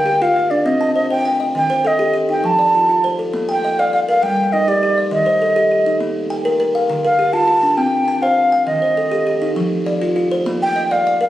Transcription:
Already playing: A#4 G5
0.06 G4
0.22 F4 F5
0.36 F4
0.50 D4 D5
0.65 C4 D#5
0.81 A5
0.95 C5 D#5
1.10 C5 G5
1.25 G5
1.40 D#5
1.55 D#3 G5
1.70 C5
1.85 A4 D#5
1.99 G4
2.14 G4
2.29 D#4 G5
2.44 F3 A5
2.59 D5
2.75 F4
2.89 F4
3.04 C5
3.19 A4
3.34 A#3
3.49 G5
3.64 D#5
3.79 D5 F5
3.93 D5 F5
4.08 A#4 F5
4.23 G3 G5
4.52 D#4 D#5
4.68 G4 D5
4.83 G4
4.98 D5
5.11 D#3 D#5
5.26 C5
5.42 A4
5.56 G4
5.72 G4
5.86 D#4
6.00 A#3
6.30 G5
6.45 A#4
6.60 A#4
6.75 F5
6.90 D3
7.05 A#4 F5
7.19 G4
7.33 F4 A5
7.48 F4
7.63 D4
7.77 C4 G5
8.08 A5
8.22 C5 F5
8.52 G5
8.67 D#3 D#5
8.82 C5
8.97 A4
9.12 G4
9.27 G4
9.42 D#4
9.56 F3
9.86 D5
10.02 F4
10.16 F4
10.31 C5
10.46 A#3
10.62 G5
10.76 D#5
10.91 D5 F5
11.07 D5
11.21 A#4 F5

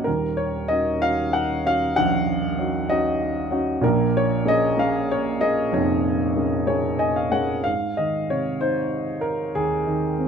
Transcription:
0.04 D#1 D#2 A#4
0.37 C#5
0.68 C#4 D#4 F#4 D#5
1.01 C#4 D#4 F#4 F5
1.33 F#5
1.65 C#4 D#4 F#4 F5
1.96 A#1 F#5
2.58 C#4 D#4 F#4
2.90 C#4 D#4 F#4 D#5
3.51 C#4 D#4 F#4
3.81 A#1 A#2 A#4
4.17 C#5
4.45 A#3 C#4 G#4 D#5
4.77 A#3 C#4 G#4 F5
5.11 C#5
5.40 A#3 C#4 G#4 D#5
5.72 F1 F2 C#5
6.36 A#3 C#4 G#4
6.66 A#3 C#4 G#4 C#5
6.99 D#5 G#5
7.16 F5
7.31 A#3 C#4 G#4 C#5 F#5
7.64 G#2 F5
7.97 D#3 D#5
8.30 C3 C#5
8.61 D#4 C5
9.21 A#4
9.55 D#2 G#4
9.87 D#3
10.19 C4

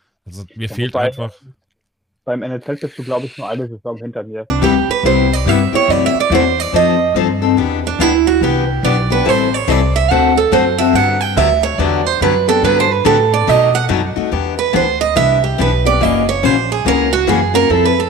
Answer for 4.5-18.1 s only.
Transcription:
Already playing: C2
4.50 D4
4.61 D2 C3 G3 B3 E4 G4
4.88 B4, muted upright bass stroke
5.03 C2 C3 G3 B3 E4 G4 C5
5.33 D5
5.46 G2 C3 G3 B3 E4 G4 E5
5.73 B3 E4 G4 C#5, muted upright bass stroke
5.88 F#2 C3 E3 A3 E4 F#4 D5
6.06 E5
6.15 muted upright bass stroke
6.20 D5
6.30 E2 C3 E3 A3 E4 F#4
6.35 C5
6.60 D5
6.72 F2 F3 C4 D#4 A4 D#5
7.14 G2 F3 C4 D#4 A4
7.42 C4 D#4 A4
7.57 E2 E3 B3 D4 G4
7.87 D4
7.99 D2 E3 B3 D4 E4 G4
8.27 F#4
8.41 C2 E3 B3 D4 G4
8.83 B1 E3 B3 D4 G4 D5
9.10 B3 D4 G4 B4
9.25 A1 E3 G3 C4 E4 A4 C5
9.54 C#5
9.68 C2 E3 G3 C4 E4 A4 D5
9.96 E5
10.10 D2 D3 A3 C4 F#4 A4 F#5
10.37 A4
10.52 F#2 D3 A3 C4 F#4 A4 C5
10.78 C4 F#4 A4 E5
10.93 G2 D3 F#3 B3 D4 G4 F#5
11.21 G5
11.36 D2 D3 F#3 B3 D4 G4 E5
11.63 C#5
11.78 E2 D3 F#3 B3 D4 G4 D5
12.06 C5
12.21 F#2 D3 F#3 B3 D4 G4 B4
12.48 B3 D4 G4 A4
12.62 G2 D3 F#3 B3 D4 G4 B4
12.80 C5
12.92 B4
13.05 A2 D3 F#3 B3 D4 G4 A4
13.34 D5
13.47 B2 F#3 A3 D#4 F#4 D#5
13.75 F#5
13.89 F#2 B2 F#3 A3 D#4 F#4
14.16 A3 D#4 F#4, muted upright bass stroke
14.31 E2 E3 B3 D4 G4
14.59 B4
14.73 D2 E3 B3 D4 G4 C5
15.01 D#5
15.16 C2 E3 B3 D4 G4 E5
15.44 G4
15.58 B1 E3 B3 D4 G4 B4
15.85 B3 D4 G4 D5
16.00 F#1 C#3 E3 A#3 C#4 F#4 D#5
16.29 C#5
16.43 A#1 C#3 E3 A#3 C#4 F#4 C5
16.72 G#4
16.85 C#2 C#3 E3 A#3 C#4 F#4 A#4
17.13 F#4
17.27 F#2 C#3 E3 A#3 C#4 F#4 G#4
17.54 A#3 C#4 F#4 A#4
17.69 F2 F3 C4 E4 A4
17.85 B4
18.00 A4

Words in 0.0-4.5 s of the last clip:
Also mir ja, fehlt einfach beim NLZ bist du, glaube ich, nur eine Saison hinter mir.